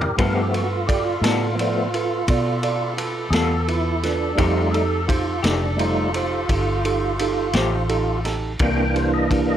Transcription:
Already playing: A2 A#4
0.01 G4, floor tom
0.16 G2 F3 G3 A3 B3 F4 A4 A#4 B4, kick, ride
0.21 A4
0.34 G4
0.52 F4 F#4 A4 B4, ride
0.71 F4
0.87 F4 G4 A4 D5, kick, ride
1.05 F4
1.22 A2 B3 D#4 F4 A4 D5, snare, ride
1.26 G3
1.42 F4
1.54 F3 A3 B3 F4
1.59 F4 A4 D5, ride
1.94 F4 A4 B4, ride
2.28 B2 F4 G4 A4 D5, kick, ride
2.63 F4 A4 D5, ride
2.97 F4 A4 B4, ride
3.30 E2 F4 G#4 A4, snare, ride
3.34 G3 B3 A4 B4
3.68 E4 F4 A4 B4, ride
4.03 D4 F4 A4 B4, snare, ride
4.35 F2 F3 G3 A3 D#4 F4, kick, ride
4.39 G4 A4
4.68 G#4
4.72 D#4 G4 A4, ride
5.08 D#4 F4 G4 C5, kick, ride
5.43 F1 F3 A3 D4 D#4 G4 A4, snare, ride
5.77 G3 A3 D#4 F4 G4 C5, ride
6.13 D#4 F4 G4 C5, ride
6.49 G1 D#4 G4 A4, kick, ride
6.85 D#4 G4 A4, ride
7.19 D#4 G4 A4, ride
7.53 A1 F3 A3 D#4 G4 C5, snare, ride
7.89 D#4 G4 A4, ride
8.25 D#4 G4 A4, snare, ride
8.59 C2 C3 E3 A#3 D4 E4 A#4 G5, kick, ride
8.95 D4 E4 G4 C5, ride
9.13 D#5
9.31 D4 E4 G4, kick, ride
9.49 D#5

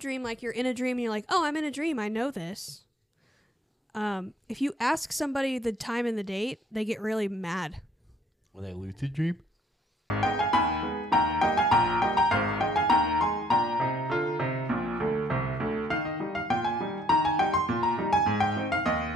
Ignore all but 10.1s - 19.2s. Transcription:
Already playing: D5 F5
10.23 G#3 B3 D#4 D#5 G5
10.39 F5 G#5
10.53 D#2 D#3 G#5 B5
10.83 G#3 B3 D#4
11.12 D#2 D#3 G5 A#5
11.41 G3 A#3 D#4 D#5 G5
11.57 F5 G#5
11.71 A#1 A#2 G5 A#5
12.02 G3 A#3 D#4 D#5 G5
12.17 G5 A#5
12.31 G#1 G#2 C5 F5
12.60 D#3 G#3 D#4 D#5 G5
12.76 F5 G#5
12.90 D#2 D#3 G5 A#5
13.21 D#3 G#3 D#4 G#5 C6
13.50 A#2 D4 G5 A#5
13.80 C3 D#4
14.10 D3 F4
14.39 C3 D#4
14.69 A#1 A#2
15.00 D2 D3
15.30 C2 C3
15.60 D2 D3
15.90 D#3 F5
16.05 D#5
16.20 D#3 G3 D#4
16.35 F5
16.50 A#2 G5
16.64 G#5
16.80 D#3 G3 D#4
17.09 D#3 A#5
17.25 G#5
17.39 D#3 G3 D#4 G5
17.54 C6
17.69 A#2
17.83 A#5
17.98 D#3 G3 D#4
18.13 G#5
18.26 G#2
18.40 G5
18.56 D#3 C4 D#4
18.72 F5
18.86 D#2 D#5

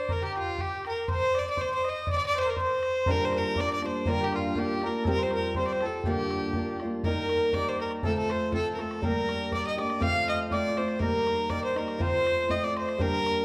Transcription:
Already playing: C5 D5
0.09 A#4, bodhran
0.22 G4, bodhran
0.36 F4, bodhran
0.47 bodhran
0.58 G4, bodhran
0.85 A#4, bodhran
1.08 C5, bodhran
1.21 bodhran
1.34 D5, bodhran
1.39 D5
1.46 D5, bodhran
1.50 D5
1.57 C5, bodhran
1.61 C5
1.75 C5
1.84 D#5, bodhran
1.89 D#5
2.07 D5, bodhran
2.12 D5
2.17 D5, bodhran
2.27 D5
2.34 C5, bodhran
2.40 C5
2.45 A#4, bodhran
2.50 A#4
2.56 C5, bodhran
2.61 C5
2.83 bodhran
3.06 G2 D3 G3 A#3 D4 F4 A#4, bodhran
3.11 A#4
3.21 C5
3.33 A#4, bodhran
3.38 A#4
3.44 bodhran
3.55 G3 A#3 D4 F4 D5, bodhran
3.60 D5
3.71 D5
3.82 G3 A#3 D4 F4 C5, bodhran
3.87 C5
4.05 G2 D3 G3 A#3 D4 F4 A#4, bodhran
4.19 G4, bodhran
4.24 G4
4.32 F4, bodhran
4.44 bodhran
4.55 G3 A#3 D4 F4 G4, bodhran
4.82 G3 D4 F4 A#4, bodhran
4.86 A#3 A#4
5.03 F3 G3 C4 A4 A#4, bodhran
5.08 F4 G4 A#4
5.18 C5
5.23 C5
5.31 A#4, bodhran
5.35 A#4
5.43 bodhran
5.55 G3 C4 F4 G4 C5, bodhran
5.59 C5
5.67 D5
5.73 C5
5.81 F4 G4 A4, bodhran
5.85 C4 A4
6.04 G2 D3 G3 A#3 D4 F4 G4, bodhran
6.17 bodhran
6.31 bodhran
6.42 bodhran
6.53 G3 A#3 F4, bodhran
6.58 D4
6.80 D4 F4, bodhran
6.84 G3 A#3
7.03 D#3 G3 A#3 D#4 G4 A#4, bodhran
7.20 A#4
7.29 bodhran
7.36 A#4
7.53 G3 A#3 D#4 G4 D5, bodhran
7.69 C5
7.80 A#4, bodhran
7.91 bodhran
8.03 F3 A3 C4 F4 A4, bodhran
8.16 A4
8.30 C5, bodhran
8.52 F3 A3 C4 F4 A4, bodhran
8.75 F4 A#4
8.79 A3 C4 A4, bodhran
8.91 bodhran
9.02 G3 A#3 D4 G4 A#4, bodhran
9.29 bodhran
9.51 G3 A#3 D4 G4 D5, bodhran
9.66 D#5
9.78 A#3 D4 G4 D5, bodhran
9.90 bodhran
10.00 F3 A3 C4 F4 F5, bodhran
10.28 D#5, bodhran
10.50 F3 A3 C4 F4 D5, bodhran
10.76 A3 C4 F4 C5, bodhran
10.88 bodhran
10.99 D#3 G3 A#3 D#4 A#4, bodhran
11.27 bodhran
11.49 D#3 G3 A#3 D#4 D5, bodhran
11.64 C5
11.75 G3 A#3 D#4 A#4, bodhran
11.88 bodhran
11.98 F3 A3 C4 F4 C5, bodhran
12.27 bodhran
12.48 F3 A3 C4 F4 D#5, bodhran
12.62 D5
12.76 C5, bodhran
12.89 bodhran
12.98 G3 A#3 D4 G4 A#4, bodhran
13.26 bodhran

